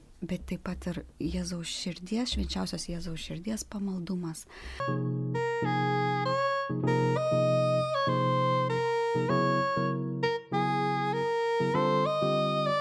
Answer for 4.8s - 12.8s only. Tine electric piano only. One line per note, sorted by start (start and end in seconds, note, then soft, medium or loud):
4.88 5.35 C3 medium
4.88 5.35 F3 medium
4.88 5.35 A#3 medium
4.88 5.35 D#4 medium
4.88 5.35 G#4 medium
5.62 6.30 C3 medium
5.62 6.31 F3 medium
5.62 6.31 A#3 medium
5.62 6.31 D#4 medium
5.62 6.31 G#4 medium
6.69 6.79 C3 medium
6.69 6.79 F3 medium
6.69 6.79 A#3 medium
6.69 6.79 D#4 medium
6.69 6.79 G#4 medium
6.83 7.13 C3 medium
6.83 7.13 F3 medium
6.83 7.13 A#3 medium
6.83 7.13 D#4 medium
6.83 7.13 G#4 medium
7.31 7.79 C3 medium
7.31 7.79 F3 medium
7.31 7.79 A#3 medium
7.31 7.79 D#4 medium
7.31 7.79 G#4 medium
8.07 8.75 C3 medium
8.07 8.75 F3 medium
8.07 8.75 A#3 medium
8.07 8.75 D#4 medium
8.07 8.75 G#4 medium
9.14 9.24 C3 medium
9.14 9.24 F3 medium
9.14 9.24 A#3 medium
9.14 9.24 D#4 medium
9.14 9.24 G#4 medium
9.29 9.59 C#3 medium
9.29 9.58 F#3 medium
9.29 9.59 B3 medium
9.29 9.59 E4 medium
9.29 9.59 G#4 medium
9.77 10.24 C#3 medium
9.77 10.24 F#3 medium
9.77 10.24 B3 medium
9.77 10.24 E4 medium
9.77 10.24 A#4 medium
10.52 11.20 C#3 medium
10.52 11.20 F#3 medium
10.52 11.20 B3 medium
10.52 11.20 E4 medium
10.52 11.20 G#4 medium
11.60 11.69 C#3 medium
11.60 11.69 F#3 medium
11.60 11.69 B3 medium
11.60 11.69 E4 medium
11.60 11.69 G#4 medium
11.74 12.03 D3 medium
11.74 12.03 G3 medium
11.74 12.03 C4 medium
11.74 12.03 F4 medium
11.74 12.04 A4 medium
12.21 12.69 D3 medium
12.21 12.69 G3 medium
12.21 12.69 C4 medium
12.21 12.69 F4 medium
12.21 12.69 G4 medium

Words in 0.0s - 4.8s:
bet taip pat ir Jėzaus širdies, švenčiausios Jėzaus širdies pamaldumas.